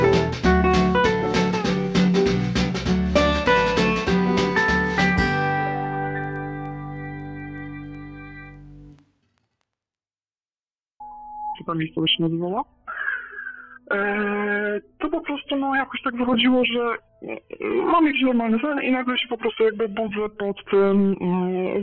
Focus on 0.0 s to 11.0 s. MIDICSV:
0, 0, Header, 1, 8, 480
1, 0, Start_track
1, 0, Key_signature, 1, "major"
1, 0, Tempo, 303183
1, 682, Time_signature, 4, 2, 24, 8
1, 17415, End_track
2, 0, Start_track
2, 0, Title_t, "Hollow-body jazz guitar"
2, 0, Program_c, 0, 26
2, 62, Note_on_c, 0, 69, 95
2, 491, Note_off_c, 0, 69, 0
2, 717, Note_on_c, 0, 66, 86
2, 992, Note_off_c, 0, 66, 0
2, 1011, Note_on_c, 0, 66, 87
2, 1492, Note_off_c, 0, 66, 0
2, 1500, Note_on_c, 0, 71, 89
2, 1663, Note_on_c, 0, 69, 95
2, 1665, Note_off_c, 0, 71, 0
2, 2135, Note_off_c, 0, 69, 0
2, 2154, Note_on_c, 0, 69, 78
2, 2424, Note_off_c, 0, 69, 0
2, 2430, Note_on_c, 0, 67, 78
2, 3981, Note_off_c, 0, 67, 0
2, 4995, Note_on_c, 0, 74, 98
2, 5493, Note_off_c, 0, 74, 0
2, 5499, Note_on_c, 0, 71, 102
2, 5978, Note_on_c, 0, 69, 80
2, 5984, Note_off_c, 0, 71, 0
2, 6449, Note_off_c, 0, 69, 0
2, 6455, Note_on_c, 0, 67, 80
2, 7825, Note_off_c, 0, 67, 0
2, 17415, End_track
3, 0, Start_track
3, 0, Title_t, "Pedal steel guitar"
3, 0, Program_c, 1, 26
3, 7223, Note_on_c, 1, 69, 93
3, 7862, Note_off_c, 1, 69, 0
3, 17415, End_track
4, 0, Start_track
4, 0, Title_t, "Upright piano"
4, 0, Program_c, 2, 0
4, 2, Note_on_c, 2, 55, 82
4, 6, Note_on_c, 2, 57, 75
4, 16, Note_on_c, 2, 61, 78
4, 22, Note_on_c, 2, 64, 75
4, 28, Note_on_c, 2, 67, 94
4, 173, Note_off_c, 2, 55, 0
4, 175, Note_off_c, 2, 57, 0
4, 180, Note_off_c, 2, 61, 0
4, 183, Note_off_c, 2, 64, 0
4, 186, Note_off_c, 2, 67, 0
4, 1918, Note_on_c, 2, 54, 84
4, 1927, Note_on_c, 2, 57, 73
4, 1932, Note_on_c, 2, 62, 76
4, 1936, Note_on_c, 2, 66, 73
4, 1941, Note_on_c, 2, 69, 92
4, 2091, Note_off_c, 2, 54, 0
4, 2096, Note_off_c, 2, 57, 0
4, 2098, Note_off_c, 2, 62, 0
4, 2100, Note_off_c, 2, 66, 0
4, 2103, Note_off_c, 2, 69, 0
4, 3376, Note_on_c, 2, 55, 67
4, 3381, Note_on_c, 2, 59, 66
4, 3389, Note_on_c, 2, 62, 65
4, 3393, Note_on_c, 2, 66, 61
4, 3402, Note_on_c, 2, 67, 78
4, 3540, Note_off_c, 2, 55, 0
4, 3543, Note_off_c, 2, 59, 0
4, 3546, Note_off_c, 2, 62, 0
4, 3549, Note_off_c, 2, 66, 0
4, 3553, Note_off_c, 2, 67, 0
4, 4515, Note_on_c, 2, 54, 65
4, 4518, Note_on_c, 2, 57, 56
4, 4524, Note_on_c, 2, 62, 60
4, 4535, Note_on_c, 2, 66, 70
4, 5851, Note_off_c, 2, 54, 0
4, 5852, Note_off_c, 2, 57, 0
4, 5856, Note_off_c, 2, 62, 0
4, 5861, Note_off_c, 2, 66, 0
4, 6730, Note_on_c, 2, 55, 69
4, 6735, Note_on_c, 2, 59, 59
4, 6742, Note_on_c, 2, 62, 62
4, 6755, Note_on_c, 2, 66, 76
4, 6897, Note_off_c, 2, 55, 0
4, 6899, Note_off_c, 2, 59, 0
4, 6903, Note_off_c, 2, 62, 0
4, 6909, Note_off_c, 2, 66, 0
4, 8165, Note_on_c, 2, 43, 69
4, 8170, Note_on_c, 2, 50, 62
4, 8183, Note_on_c, 2, 57, 64
4, 8199, Note_on_c, 2, 59, 63
4, 8842, Note_on_c, 2, 69, 45
4, 8955, Note_on_c, 2, 74, 44
4, 9087, Note_on_c, 2, 78, 40
4, 9234, Note_on_c, 2, 81, 41
4, 9388, Note_on_c, 2, 86, 37
4, 9561, Note_on_c, 2, 90, 37
4, 9738, Note_on_c, 2, 93, 37
4, 14055, Note_off_c, 2, 43, 0
4, 14059, Note_off_c, 2, 50, 0
4, 14072, Note_off_c, 2, 57, 0
4, 14088, Note_off_c, 2, 59, 0
4, 14513, Note_off_c, 2, 69, 0
4, 14570, Note_off_c, 2, 74, 0
4, 14636, Note_off_c, 2, 78, 0
4, 14709, Note_off_c, 2, 81, 0
4, 14786, Note_off_c, 2, 86, 0
4, 14873, Note_off_c, 2, 90, 0
4, 14961, Note_off_c, 2, 93, 0
4, 17415, End_track
5, 0, Start_track
5, 0, Title_t, "Fiddle"
5, 0, Program_c, 3, 110
5, 4996, Note_on_c, 3, 62, 86
5, 5445, Note_off_c, 3, 62, 0
5, 5490, Note_on_c, 3, 62, 78
5, 5933, Note_off_c, 3, 62, 0
5, 5983, Note_on_c, 3, 57, 79
5, 6419, Note_off_c, 3, 57, 0
5, 6463, Note_on_c, 3, 59, 76
5, 7829, Note_off_c, 3, 59, 0
5, 17415, End_track
6, 0, Start_track
6, 0, Title_t, "Steel-string acoustic guitar"
6, 0, Program_c, 4, 25
6, 190, Note_on_c, 4, 52, 77
6, 195, Note_on_c, 4, 55, 66
6, 204, Note_on_c, 4, 61, 74
6, 209, Note_on_c, 4, 64, 73
6, 220, Note_on_c, 4, 69, 88
6, 375, Note_off_c, 4, 52, 0
6, 377, Note_off_c, 4, 55, 0
6, 382, Note_off_c, 4, 61, 0
6, 384, Note_off_c, 4, 64, 0
6, 390, Note_off_c, 4, 69, 0
6, 667, Note_on_c, 4, 50, 59
6, 683, Note_on_c, 4, 54, 63
6, 686, Note_on_c, 4, 57, 73
6, 691, Note_on_c, 4, 62, 64
6, 692, Note_on_c, 4, 66, 65
6, 998, Note_off_c, 4, 50, 0
6, 1006, Note_off_c, 4, 54, 0
6, 1007, Note_off_c, 4, 57, 0
6, 1010, Note_off_c, 4, 62, 0
6, 1011, Note_off_c, 4, 66, 0
6, 1167, Note_on_c, 4, 50, 77
6, 1169, Note_on_c, 4, 54, 81
6, 1175, Note_on_c, 4, 57, 81
6, 1178, Note_on_c, 4, 62, 79
6, 1189, Note_on_c, 4, 66, 77
6, 1344, Note_off_c, 4, 50, 0
6, 1345, Note_off_c, 4, 54, 0
6, 1348, Note_off_c, 4, 57, 0
6, 1349, Note_off_c, 4, 62, 0
6, 1354, Note_off_c, 4, 66, 0
6, 1637, Note_on_c, 4, 50, 60
6, 1654, Note_on_c, 4, 54, 60
6, 1657, Note_on_c, 4, 57, 59
6, 1660, Note_on_c, 4, 62, 64
6, 1661, Note_on_c, 4, 66, 66
6, 1963, Note_off_c, 4, 50, 0
6, 1972, Note_off_c, 4, 54, 0
6, 1973, Note_off_c, 4, 57, 0
6, 1975, Note_off_c, 4, 62, 0
6, 1975, Note_off_c, 4, 66, 0
6, 2135, Note_on_c, 4, 50, 72
6, 2140, Note_on_c, 4, 54, 73
6, 2149, Note_on_c, 4, 57, 72
6, 2156, Note_on_c, 4, 62, 73
6, 2156, Note_on_c, 4, 66, 87
6, 2308, Note_off_c, 4, 50, 0
6, 2311, Note_off_c, 4, 54, 0
6, 2315, Note_off_c, 4, 57, 0
6, 2318, Note_off_c, 4, 62, 0
6, 2318, Note_off_c, 4, 66, 0
6, 2609, Note_on_c, 4, 50, 60
6, 2616, Note_on_c, 4, 54, 65
6, 2619, Note_on_c, 4, 59, 66
6, 2624, Note_on_c, 4, 62, 66
6, 2633, Note_on_c, 4, 67, 64
6, 2929, Note_off_c, 4, 50, 0
6, 2932, Note_off_c, 4, 54, 0
6, 2934, Note_off_c, 4, 59, 0
6, 2937, Note_off_c, 4, 62, 0
6, 2941, Note_off_c, 4, 67, 0
6, 3075, Note_on_c, 4, 50, 78
6, 3079, Note_on_c, 4, 59, 74
6, 3086, Note_on_c, 4, 54, 80
6, 3099, Note_on_c, 4, 67, 84
6, 3100, Note_on_c, 4, 62, 78
6, 3257, Note_off_c, 4, 50, 0
6, 3260, Note_off_c, 4, 59, 0
6, 3263, Note_off_c, 4, 54, 0
6, 3270, Note_off_c, 4, 62, 0
6, 3270, Note_off_c, 4, 67, 0
6, 3577, Note_on_c, 4, 50, 59
6, 3584, Note_on_c, 4, 54, 59
6, 3588, Note_on_c, 4, 62, 62
6, 3590, Note_on_c, 4, 59, 62
6, 3601, Note_on_c, 4, 67, 67
6, 3893, Note_off_c, 4, 50, 0
6, 3897, Note_off_c, 4, 54, 0
6, 3898, Note_off_c, 4, 62, 0
6, 3899, Note_off_c, 4, 59, 0
6, 3905, Note_off_c, 4, 67, 0
6, 4043, Note_on_c, 4, 50, 74
6, 4050, Note_on_c, 4, 54, 74
6, 4053, Note_on_c, 4, 59, 73
6, 4058, Note_on_c, 4, 62, 77
6, 4069, Note_on_c, 4, 67, 88
6, 4222, Note_off_c, 4, 50, 0
6, 4225, Note_off_c, 4, 54, 0
6, 4226, Note_off_c, 4, 59, 0
6, 4229, Note_off_c, 4, 62, 0
6, 4235, Note_off_c, 4, 67, 0
6, 4539, Note_on_c, 4, 50, 53
6, 4543, Note_on_c, 4, 54, 64
6, 4554, Note_on_c, 4, 62, 60
6, 4555, Note_on_c, 4, 57, 69
6, 4564, Note_on_c, 4, 66, 67
6, 4854, Note_off_c, 4, 50, 0
6, 4856, Note_off_c, 4, 54, 0
6, 4861, Note_off_c, 4, 62, 0
6, 4862, Note_off_c, 4, 57, 0
6, 4866, Note_off_c, 4, 66, 0
6, 5010, Note_on_c, 4, 50, 67
6, 5014, Note_on_c, 4, 54, 75
6, 5019, Note_on_c, 4, 57, 80
6, 5032, Note_on_c, 4, 62, 77
6, 5032, Note_on_c, 4, 66, 77
6, 5185, Note_off_c, 4, 50, 0
6, 5187, Note_off_c, 4, 54, 0
6, 5189, Note_off_c, 4, 57, 0
6, 5196, Note_off_c, 4, 62, 0
6, 5196, Note_off_c, 4, 66, 0
6, 5484, Note_on_c, 4, 50, 61
6, 5491, Note_on_c, 4, 57, 64
6, 5496, Note_on_c, 4, 54, 57
6, 5500, Note_on_c, 4, 62, 58
6, 5504, Note_on_c, 4, 66, 63
6, 5806, Note_off_c, 4, 50, 0
6, 5810, Note_off_c, 4, 57, 0
6, 5812, Note_off_c, 4, 54, 0
6, 5814, Note_off_c, 4, 62, 0
6, 5816, Note_off_c, 4, 66, 0
6, 5951, Note_on_c, 4, 50, 70
6, 5954, Note_on_c, 4, 57, 83
6, 5962, Note_on_c, 4, 54, 69
6, 5965, Note_on_c, 4, 66, 88
6, 5968, Note_on_c, 4, 62, 84
6, 6135, Note_off_c, 4, 50, 0
6, 6137, Note_off_c, 4, 57, 0
6, 6141, Note_off_c, 4, 54, 0
6, 6142, Note_off_c, 4, 66, 0
6, 6144, Note_off_c, 4, 62, 0
6, 6452, Note_on_c, 4, 50, 59
6, 6469, Note_on_c, 4, 54, 61
6, 6473, Note_on_c, 4, 59, 66
6, 6476, Note_on_c, 4, 62, 65
6, 6489, Note_on_c, 4, 67, 67
6, 6770, Note_off_c, 4, 50, 0
6, 6778, Note_off_c, 4, 54, 0
6, 6781, Note_off_c, 4, 59, 0
6, 6782, Note_off_c, 4, 62, 0
6, 6789, Note_off_c, 4, 67, 0
6, 6915, Note_on_c, 4, 50, 75
6, 6916, Note_on_c, 4, 54, 75
6, 6924, Note_on_c, 4, 62, 78
6, 6927, Note_on_c, 4, 59, 75
6, 6937, Note_on_c, 4, 67, 79
6, 7097, Note_off_c, 4, 50, 0
6, 7098, Note_off_c, 4, 54, 0
6, 7102, Note_off_c, 4, 62, 0
6, 7103, Note_off_c, 4, 59, 0
6, 7108, Note_off_c, 4, 67, 0
6, 7407, Note_on_c, 4, 50, 62
6, 7416, Note_on_c, 4, 54, 61
6, 7428, Note_on_c, 4, 59, 52
6, 7433, Note_on_c, 4, 62, 57
6, 7435, Note_on_c, 4, 67, 58
6, 7728, Note_off_c, 4, 50, 0
6, 7732, Note_off_c, 4, 54, 0
6, 7738, Note_off_c, 4, 59, 0
6, 7741, Note_off_c, 4, 62, 0
6, 7742, Note_off_c, 4, 67, 0
6, 7868, Note_on_c, 4, 50, 64
6, 7868, Note_on_c, 4, 54, 73
6, 7884, Note_on_c, 4, 59, 80
6, 7888, Note_on_c, 4, 62, 70
6, 7890, Note_on_c, 4, 67, 82
6, 8054, Note_off_c, 4, 50, 0
6, 8054, Note_off_c, 4, 54, 0
6, 8062, Note_off_c, 4, 59, 0
6, 8064, Note_off_c, 4, 62, 0
6, 8065, Note_off_c, 4, 67, 0
6, 8176, Note_on_c, 4, 43, 63
6, 8198, Note_on_c, 4, 50, 67
6, 8218, Note_on_c, 4, 59, 68
6, 8227, Note_on_c, 4, 62, 66
6, 8239, Note_on_c, 4, 67, 73
6, 14065, Note_off_c, 4, 43, 0
6, 14087, Note_off_c, 4, 50, 0
6, 14108, Note_off_c, 4, 59, 0
6, 14116, Note_off_c, 4, 62, 0
6, 14129, Note_off_c, 4, 67, 0
6, 17415, End_track
7, 0, Start_track
7, 0, Title_t, "Upright bass"
7, 0, Program_c, 5, 32
7, 0, Note_on_c, 5, 28, 82
7, 487, Note_off_c, 5, 28, 0
7, 685, Note_on_c, 5, 38, 94
7, 1452, Note_off_c, 5, 38, 0
7, 1639, Note_on_c, 5, 33, 80
7, 2408, Note_off_c, 5, 33, 0
7, 2597, Note_on_c, 5, 31, 88
7, 3367, Note_off_c, 5, 31, 0
7, 3563, Note_on_c, 5, 35, 77
7, 3971, Note_off_c, 5, 35, 0
7, 4041, Note_on_c, 5, 36, 81
7, 4449, Note_off_c, 5, 36, 0
7, 4517, Note_on_c, 5, 38, 90
7, 5287, Note_off_c, 5, 38, 0
7, 5476, Note_on_c, 5, 33, 79
7, 6246, Note_off_c, 5, 33, 0
7, 6439, Note_on_c, 5, 31, 85
7, 7208, Note_off_c, 5, 31, 0
7, 7404, Note_on_c, 5, 38, 76
7, 8028, Note_off_c, 5, 38, 0
7, 8189, Note_on_c, 5, 31, 85
7, 14015, Note_off_c, 5, 31, 0
7, 17415, End_track
8, 0, Start_track
8, 0, Title_t, "Drums"
8, 203, Note_on_c, 9, 38, 65
8, 203, Note_on_c, 9, 44, 63
8, 204, Note_on_c, 9, 36, 22
8, 361, Note_off_c, 9, 38, 0
8, 361, Note_off_c, 9, 44, 0
8, 362, Note_off_c, 9, 36, 0
8, 510, Note_on_c, 9, 38, 43
8, 668, Note_off_c, 9, 38, 0
8, 683, Note_on_c, 9, 36, 23
8, 687, Note_on_c, 9, 25, 45
8, 687, Note_on_c, 9, 38, 48
8, 841, Note_off_c, 9, 36, 0
8, 846, Note_off_c, 9, 38, 0
8, 1160, Note_on_c, 9, 38, 60
8, 1160, Note_on_c, 9, 44, 59
8, 1162, Note_on_c, 9, 36, 26
8, 1318, Note_off_c, 9, 38, 0
8, 1318, Note_off_c, 9, 44, 0
8, 1321, Note_off_c, 9, 36, 0
8, 1643, Note_off_c, 9, 25, 0
8, 1643, Note_on_c, 9, 25, 56
8, 1643, Note_on_c, 9, 36, 25
8, 1643, Note_on_c, 9, 38, 44
8, 1802, Note_off_c, 9, 36, 0
8, 1802, Note_off_c, 9, 38, 0
8, 2119, Note_on_c, 9, 38, 60
8, 2119, Note_on_c, 9, 44, 54
8, 2124, Note_on_c, 9, 36, 25
8, 2277, Note_off_c, 9, 38, 0
8, 2277, Note_off_c, 9, 44, 0
8, 2282, Note_off_c, 9, 36, 0
8, 2418, Note_on_c, 9, 38, 41
8, 2577, Note_off_c, 9, 38, 0
8, 2601, Note_off_c, 9, 25, 0
8, 2601, Note_on_c, 9, 25, 54
8, 2601, Note_on_c, 9, 38, 48
8, 2604, Note_on_c, 9, 36, 20
8, 2760, Note_off_c, 9, 38, 0
8, 2762, Note_off_c, 9, 36, 0
8, 3084, Note_on_c, 9, 38, 65
8, 3084, Note_on_c, 9, 44, 54
8, 3087, Note_on_c, 9, 36, 20
8, 3243, Note_off_c, 9, 38, 0
8, 3243, Note_off_c, 9, 44, 0
8, 3245, Note_off_c, 9, 36, 0
8, 3385, Note_on_c, 9, 38, 40
8, 3543, Note_off_c, 9, 38, 0
8, 3567, Note_on_c, 9, 36, 24
8, 3569, Note_off_c, 9, 25, 0
8, 3569, Note_on_c, 9, 25, 48
8, 3569, Note_on_c, 9, 38, 47
8, 3726, Note_off_c, 9, 36, 0
8, 3727, Note_off_c, 9, 38, 0
8, 4042, Note_on_c, 9, 38, 62
8, 4042, Note_on_c, 9, 44, 48
8, 4045, Note_on_c, 9, 36, 22
8, 4200, Note_off_c, 9, 38, 0
8, 4200, Note_off_c, 9, 44, 0
8, 4203, Note_off_c, 9, 36, 0
8, 4344, Note_on_c, 9, 38, 42
8, 4502, Note_off_c, 9, 38, 0
8, 4520, Note_off_c, 9, 25, 0
8, 4520, Note_on_c, 9, 25, 46
8, 4520, Note_on_c, 9, 38, 47
8, 4522, Note_on_c, 9, 36, 27
8, 4678, Note_off_c, 9, 38, 0
8, 4681, Note_off_c, 9, 36, 0
8, 4994, Note_on_c, 9, 38, 62
8, 4994, Note_on_c, 9, 44, 56
8, 5001, Note_on_c, 9, 36, 22
8, 5152, Note_off_c, 9, 38, 0
8, 5152, Note_off_c, 9, 44, 0
8, 5159, Note_off_c, 9, 36, 0
8, 5297, Note_on_c, 9, 38, 40
8, 5455, Note_off_c, 9, 38, 0
8, 5477, Note_off_c, 9, 25, 0
8, 5477, Note_on_c, 9, 25, 51
8, 5477, Note_on_c, 9, 38, 44
8, 5478, Note_on_c, 9, 36, 21
8, 5635, Note_off_c, 9, 38, 0
8, 5637, Note_off_c, 9, 36, 0
8, 5640, Note_on_c, 9, 38, 30
8, 5799, Note_off_c, 9, 38, 0
8, 5799, Note_on_c, 9, 38, 41
8, 5957, Note_off_c, 9, 38, 0
8, 5961, Note_on_c, 9, 36, 22
8, 5965, Note_on_c, 9, 38, 59
8, 5965, Note_on_c, 9, 44, 64
8, 6119, Note_off_c, 9, 36, 0
8, 6123, Note_off_c, 9, 38, 0
8, 6123, Note_off_c, 9, 44, 0
8, 6265, Note_on_c, 9, 38, 44
8, 6423, Note_off_c, 9, 38, 0
8, 6437, Note_off_c, 9, 25, 0
8, 6437, Note_on_c, 9, 25, 48
8, 6437, Note_on_c, 9, 38, 44
8, 6440, Note_on_c, 9, 36, 27
8, 6595, Note_off_c, 9, 38, 0
8, 6599, Note_off_c, 9, 36, 0
8, 6918, Note_on_c, 9, 38, 61
8, 6918, Note_on_c, 9, 44, 54
8, 6921, Note_on_c, 9, 36, 23
8, 7077, Note_off_c, 9, 38, 0
8, 7077, Note_off_c, 9, 44, 0
8, 7080, Note_off_c, 9, 36, 0
8, 7224, Note_on_c, 9, 38, 39
8, 7382, Note_off_c, 9, 38, 0
8, 7407, Note_on_c, 9, 36, 21
8, 7411, Note_off_c, 9, 25, 0
8, 7411, Note_on_c, 9, 25, 49
8, 7411, Note_on_c, 9, 38, 45
8, 7565, Note_off_c, 9, 36, 0
8, 7569, Note_off_c, 9, 38, 0
8, 7889, Note_on_c, 9, 36, 24
8, 7898, Note_on_c, 9, 38, 62
8, 7898, Note_on_c, 9, 44, 53
8, 8047, Note_off_c, 9, 36, 0
8, 8057, Note_off_c, 9, 38, 0
8, 8057, Note_off_c, 9, 44, 0
8, 8188, Note_off_c, 9, 25, 0
8, 8191, Note_on_c, 9, 36, 61
8, 8193, Note_on_c, 9, 49, 63
8, 8350, Note_off_c, 9, 36, 0
8, 8352, Note_off_c, 9, 49, 0
8, 17415, End_track
0, 0, End_of_file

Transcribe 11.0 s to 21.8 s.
Co ta miejscowość się nazywała? Eee, to po prostu no jakoś tak wychodziło, że mm, mam jakiś normalny sen i nagle się po prostu jakby budzę pod tym mm,